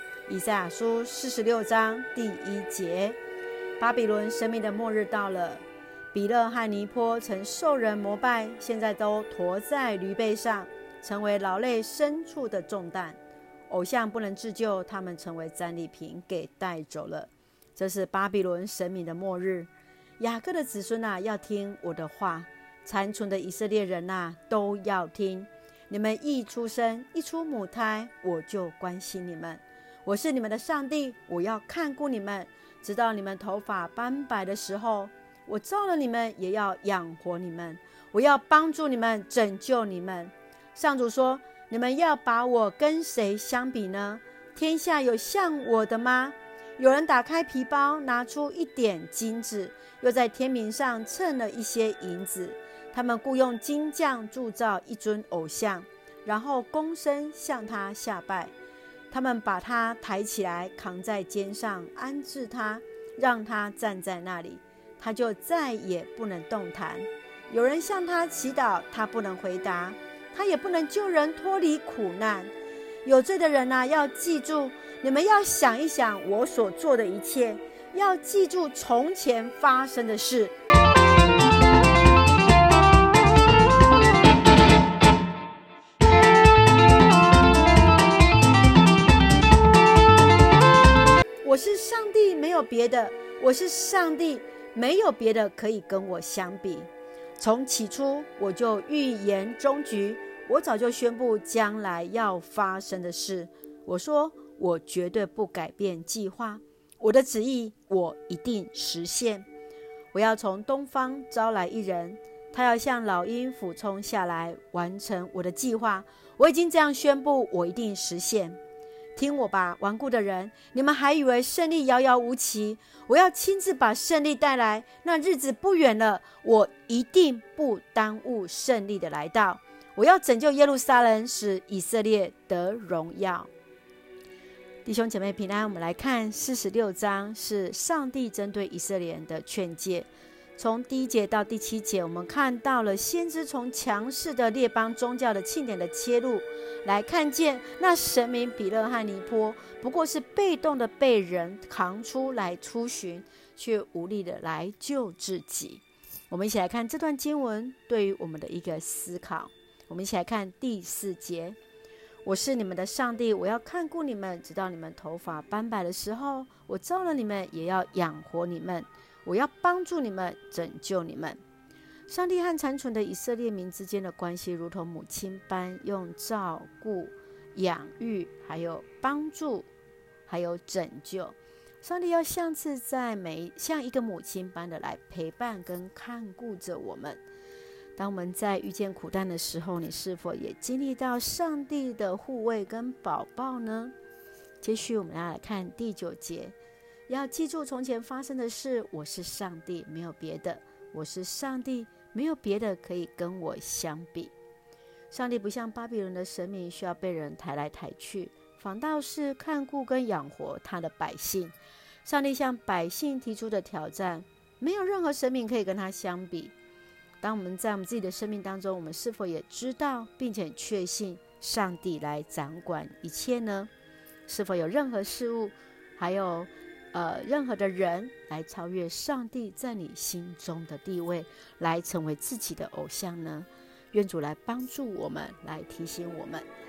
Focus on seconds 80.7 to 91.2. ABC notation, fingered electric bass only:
X:1
M:4/4
L:1/16
Q:1/4=136
K:F
V:1 name="Fingered electric bass" clef=bass
F,,2 F,,2 z3 F,, z C,,4 F,,2 z | D,,2 D,,2 z3 D,, z A,,,4 D,,2 z | D,, z D,, D,, D,, z2 D,, z8 | F,,2 z3 A,,4 F,2 z E,, C,,2 C,, |
F,,2 z3 A,,4 F,2 z E,, C,,2 C,, | D,,2 z3 G,,4 D,2 z C,, A,,,2 A,,, |]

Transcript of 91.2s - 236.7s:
我是上帝，没有别的；我是上帝，没有别的可以跟我相比。从起初我就预言终局，我早就宣布将来要发生的事。我说我绝对不改变计划，我的旨意我一定实现。我要从东方招来一人。他要像老鹰俯冲下来，完成我的计划。我已经这样宣布，我一定实现。听我吧，顽固的人，你们还以为胜利遥遥无期？我要亲自把胜利带来，那日子不远了。我一定不耽误胜利的来到。我要拯救耶路撒冷，使以色列得荣耀。弟兄姐妹平安，我们来看四十六章，是上帝针对以色列人的劝诫。从第一节到第七节，我们看到了先知从强势的列邦宗教的庆典的切入，来看见那神明比勒和尼波不过是被动的被人扛出来出巡，却无力的来救自己。我们一起来看这段经文对于我们的一个思考。我们一起来看第四节：我是你们的上帝，我要看顾你们，直到你们头发斑白的时候。我造了你们，也要养活你们。我要帮助你们，拯救你们。上帝和残存的以色列民之间的关系，如同母亲般，用照顾、养育，还有帮助，还有拯救。上帝要像是在每像一个母亲般的来陪伴跟看顾着我们。当我们在遇见苦难的时候，你是否也经历到上帝的护卫跟保抱呢？接续我们要来看第九节。要记住从前发生的事，我是上帝，没有别的。我是上帝，没有别的可以跟我相比。上帝不像巴比伦的神明，需要被人抬来抬去，反倒是看顾跟养活他的百姓。上帝向百姓提出的挑战，没有任何神明可以跟他相比。当我们在我们自己的生命当中，我们是否也知道并且确信上帝来掌管一切呢？是否有任何事物，还有？呃，任何的人来超越上帝在你心中的地位，来成为自己的偶像呢？愿主来帮助我们，来提醒我们。